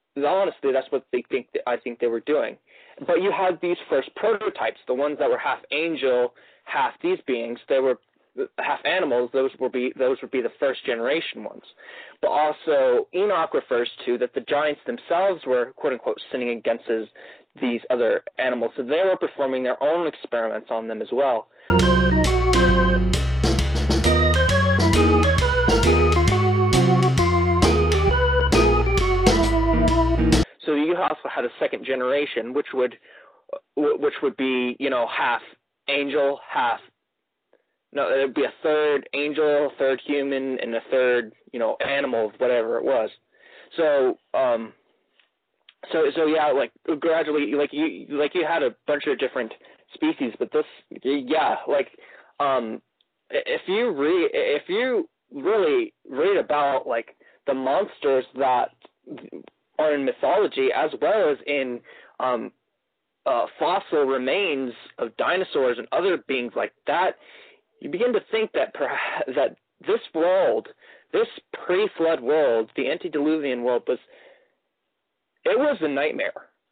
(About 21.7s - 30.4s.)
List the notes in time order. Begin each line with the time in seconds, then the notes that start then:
Already playing: F#3 C4 F4 A#4
21.79 C2 C5, kick, ride
22.11 D#4
22.24 A#1 F#4, kick, hi-hat pedal, ride
22.53 F#3 C4 F4 C5, ride
22.68 G#1, kick
23.13 C2, kick, hi-hat pedal, ride
23.43 snare, ride
23.58 C#2, kick, ride
23.74 snare
23.89 snare
24.04 D#2 B3 F4 A#4 D#5, kick, hi-hat pedal, ride
24.34 C5, ride
24.48 F#2 C#5, kick, ride
24.78 E4, snare
24.93 E2 E3 A#3 D#4 G#4, kick, hi-hat pedal, ride
25.23 C#5, ride
25.38 C#2 B4, kick, ride
25.53 B1
25.68 G#1 A#4, snare
25.83 D#2 B3 F4 A#4, kick, hi-hat pedal, ride
25.87 G#4
26.12 F4, ride
26.27 G#2, kick, ride
26.32 F#4
26.73 C3 F#3 C4 F4, kick, hi-hat pedal, ride
27.02 ride
27.17 F2 F4, kick, ride
27.62 D#2 B3 F4 G#4 A#4, kick, snare, hi-hat pedal, ride
27.92 G4, ride
28.07 C#2 B4, kick
28.41 B4
28.52 A#1 B3 F4 G#4 A#4, kick, snare, hi-hat pedal, ride
28.86 G4
28.97 F#1 F#4, kick, ride
29.26 snare, ride
29.31 E4
29.42 G#1, hi-hat pedal
29.73 E3 A#3 D#4
29.87 A#1, kick, ride
30.18 E3 A#3 D#4
30.32 B1, kick, snare, hi-hat pedal, ride